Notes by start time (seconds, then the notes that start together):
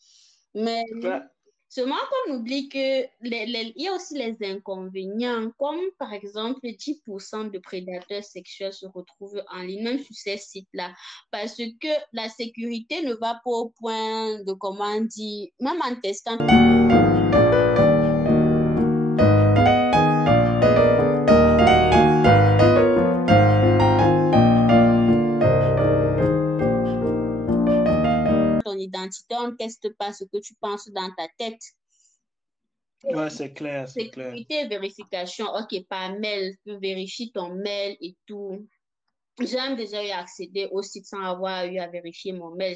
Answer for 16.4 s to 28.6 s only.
Already playing: F5
16.48 D#1 D#2 D#3 A#3 F#5
16.53 F#4
16.90 G#1 G#2 F3 B3 G#4 F5
17.33 A#1 A#2 F3 A#3 G#4 D5
17.52 B4
17.76 D#1 D#2 D5
18.26 D#3 A#3 F#4 D#5
18.77 D#3 A#3 F#4
19.19 G#1 G#2 B4 D#5
19.56 B3 G#4 F5
19.66 D#5 F#5
19.93 D#3 B3 G#4 D#5 G#5
20.26 A#1 A#2 D5 F5
20.62 B3 G#4 B4 D#5
20.76 A#4 D5
20.98 D3 B3 G#4
21.28 D#1 D#2 A#4 D#5
21.59 A#3 F#4 F5
21.67 D#5 F#5
21.92 D#3 A#3 F#4 F5 G#5
22.24 G#1 G#2 B4 F5
22.59 B3 F4 B4 D#5
22.76 A#4 C#5
22.96 F3 B3 F4
23.28 G#1 G#2 C5 F5
23.62 C4 F4
23.80 G5 A#5
23.99 D#3 C4 F4 F5 G#5
24.33 A#1 A#2 D#5 G5
24.69 A#3 F4 D5 F5
25.08 D3 A#3 F4
25.41 C1 C2 C5 D#5
25.77 D#4 G#4 A#4 D5
26.18 D#3 D#4 G#4 C5
26.59 A#1 A#2 G4 C5
27.02 D#4 G4 A#4
27.47 A#1 A#2 F3 D4 F4
27.67 D5
27.86 D#2 D#5
28.04 F5
28.26 G3 A#3 D#4 D#5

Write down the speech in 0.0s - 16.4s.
Mais seulement qu'on oublie que il y a aussi les inconvénients, comme par exemple 10% de prédateurs sexuels se retrouvent en ligne, même sur ces sites-là, parce que la sécurité ne va pas au point de, comment dire, même en testant